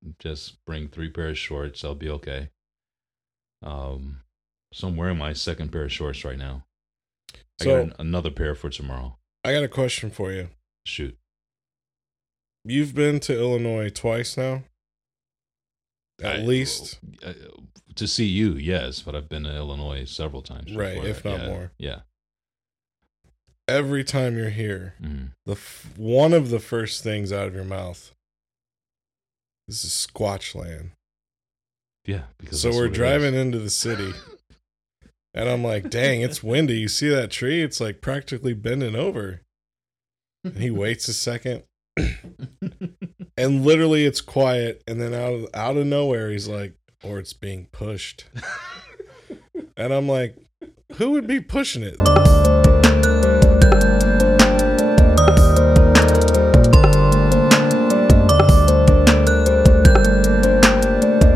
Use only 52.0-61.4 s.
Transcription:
<<
  \new Staff \with { instrumentName = "Synth bell" } { \time 4/4 \key g \minor \tempo 4 = 154 d'''4 r4. fis'''4. | g'''1 | ees'''4 r2. | c'''1 |
d'''4 r4. fis'''4. | g'''1 | }
  \new Staff \with { instrumentName = "Kalimba" } { \time 4/4 \key g \minor d''4 c''8 bes'8 a'8 bes'8 c''8 d''8 | bes'4 r8 c''4. d''8 ees''8 | d''4 c''8 bes'8 a'8 bes'8 c''8 d''8 | bes'4 r8 c''4. d''8 ees''8 |
d''4 c''8 r8 a'8 bes'8 c''8 d''8 | bes'4 r8 c''4. d''8 ees''8 | }
  \new Staff \with { instrumentName = "Accordion" } { \time 4/4 \key g \minor << { a''1~ | a''1 | bes'1 | a''1~ |
a''1~ | a''1 | } \\ { d'1 | d'1 | ees'1 | d'1 |
d'1~ | d'1 | } >> }
  \new Staff \with { instrumentName = "Accordion" } { \clef bass \time 4/4 \key g \minor << { g1~ | g1~ | g1 | g1~ |
g1~ | g1 | } \\ { a1 | bes,1~ | bes,1~ | bes,1 |
a1 | bes,1 | } >> }
  \new Staff \with { instrumentName = "Clean electric guitar" } { \time 4/4 \key g \minor d8 g8 a8 d'8 d''4 g8 a8 | g8 a8 bes8 d'8 g'4 a8 bes8 | ees8 g8 bes8 ees'8 ees''4 g8 bes8 | d8 g8 a8 bes8 d'4 g8 a8 |
d8 g8 a8 d'8 d''4 g8 a8 | g8 a8 bes8 d'8 g'4 a8 bes8 | }
  \new Staff \with { instrumentName = "808-style bass" } { \clef bass \time 4/4 \key g \minor ees,16 fis,16 d,4 d,2 d,8 | g,,2. r8 ees,8~ | ees,8 ees,4 ees,2 bes,8 | g,,4.~ g,,16 r4. r16 fis,8 |
ees,16 fis,16 d,4 d,2 d,8 | g,,2. r8 ees,8 | }
  \new DrumStaff \with { instrumentName = "Drums" } \drummode { \time 4/4 hh16 ss16 <hho bd>8 hh8 <hh bd>8 <hc hh sn>8 hh8 hh8 <hh bd>8 | <hh bd>16 ss16 hh8 hh8 hh8 <hc hh sn>8 hh8 hh8 <hh bd>8 | hh16 ss16 <hho bd>8 hh8 <hh bd>8 \tuplet 3/2 { <hc hh sn>16 hh16 hh16 hh16 hh16 hh16 } hh8 <hh bd>16 hh16 | <hh bd>16 ss16 hh8 hh8 hh8 <hc hh sn>8 hh8 hh8 <hh bd>8 |
hh16 ss16 <hho bd>8 hh8 <hh bd>8 <hc hh sn>8 hh8 hh8 <hh bd>8 | <hh bd>16 ss16 hh8 hh8 hh8 <hc hh sn>8 hh8 hh8 <hh bd>8 | }
>>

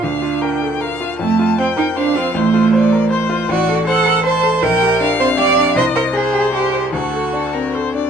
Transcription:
<<
  \new Staff \with { instrumentName = "Violin" } { \time 3/4 \key f \mixolydian \tempo 4 = 156 f''4 g''4 f''4 | a''4 g''4 f''4 | c''4 d''4 c''4 | \key d \phrygian d''4 fis''4 a''4 |
g''4 f''2 | ees''4 c''2 | a'4 a'8 bes'8 c''8 d''8 | }
  \new Staff \with { instrumentName = "Grand piano" } { \time 3/4 \key f \mixolydian d,8 f'8 bes'8 a'8 bes'8 f'8 | f,8 f'8 c''8 bes'8 c''8 f'8 | a,,8 f'8 c''8 bes'8 c''8 f'8 | \key d \phrygian a,,8 a'8 c''8 bes'8 c''8 a'8 |
bes,,8 g'8 d'8 c'8 g'8 d'8 | c,8 c''8 aes'8 g'8 aes'8 c''8 | d,8 a'8 d'8 c'8 a'8 d'8 | }
  \new Staff \with { instrumentName = "Cello" } { \time 3/4 \key f \mixolydian d'2~ d'8 r8 | a4 c'8 ees'8 d'8 c'8 | a2~ a8 r8 | \key d \phrygian fis'4 a'4 c''4 |
bes'4. c''8 d''4 | c''8 bes'8 aes'4 g'4 | fis'2 r4 | }
>>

